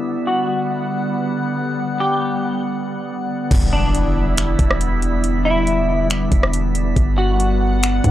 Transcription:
Already playing: D3 G3 B3
0.06 G3 B3 F#5
0.27 F#4
2.00 G4
3.51 E1 D3 G3 B3 D4 E4 E5, kick, closed hi-hat, crash, impact
3.73 D4
3.95 closed hi-hat
4.37 finger snap, closed hi-hat
4.59 E1, kick, closed hi-hat
4.71 cross-stick
4.81 closed hi-hat
5.02 closed hi-hat
5.24 closed hi-hat
5.45 E4
5.67 closed hi-hat
6.10 finger snap, closed hi-hat
6.32 E1, kick, closed hi-hat
6.43 cross-stick
6.53 closed hi-hat
6.75 closed hi-hat
6.96 G1 B3 F#5, kick, closed hi-hat
7.18 F#4
7.40 closed hi-hat
7.83 finger snap, closed hi-hat
8.04 G2, kick, closed hi-hat

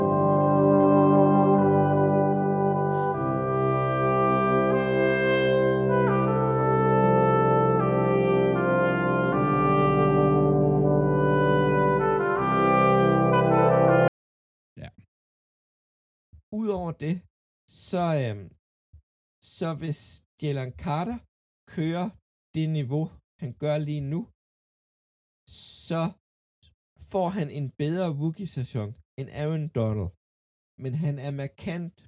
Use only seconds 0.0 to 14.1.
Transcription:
Already playing: G4
0.00 G1 G3 D4 C5
0.37 G4 C5
0.77 G1 G4 C5
1.17 G4 C5
1.56 G1 G4 B4
1.95 G4 B4
2.35 G1 G4 B4
2.74 G4 B4
3.14 C2 C3 G3 E4 G4
4.72 C5
5.88 B4
6.08 G4
6.26 D4 A4
7.03 F3
7.80 G4
8.56 F4
9.32 B1 D3 G3 G4
10.86 B4
11.99 A4
12.19 F4
12.36 C2 E3 C4 G4
13.32 B4
13.51 A4
13.70 G4
13.89 F4

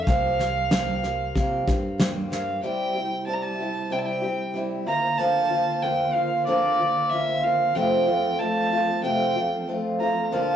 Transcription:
0.04 C2 C3 F5, kick, snare
0.08 F3 A#3 C4 G4
0.39 A#3 C4 G4, snare
0.71 F3 A#3 C4 G4, snare
1.03 A#3 C4 G4, snare
1.35 C3 F3 A#3 C4 G4, kick, snare
1.67 G2 A#3 C4 G4, kick, snare
1.98 F3 A#3 C4 G4, snare
2.30 A#3 C4 G4 F5, snare
2.63 C3 G3 C4 E4 G4 G5
2.94 C4 E4 G4
3.26 G3 C4 E4 G4 A5
3.34 A#5
3.42 A5
3.58 C4 E4 G4
3.90 C3 G3 C4 E4 G4 G5
3.99 A5
4.05 G5
4.22 C4 E4 G4
4.54 G3 C4 E4 G4
4.86 D3 A#3 C4 F4 C5 A#5
5.18 D3 F3 A#3 C4 F4 A5
5.49 A#3 C4 F4
5.82 F3 A#3 C4 F4 G5
6.13 C4 F4 F5
6.17 A#3
6.46 D3 F3 A#3 C4 F4 D5
6.79 A#3 C4 F4
7.10 F3 A#3 C4 E5
7.14 F4
7.43 A#3 C4 F4 F5
7.75 F2 C3 F3 A3 C4 F4 A4 G5
8.07 F3 A3 C4 F4
8.39 F3 A3 C4 F4 A5
8.71 F3 A3 C4 F4
9.02 F2 C3 F3 A3 C4 F4 G5
9.35 F3 A3 C4 F4
9.68 F3 A3 C4 F4
10.00 F3 A3 C4 F4 A#5
10.24 A#5
10.31 A#2 D3 F3 A#3 C4 D4 F4 A#4 A5

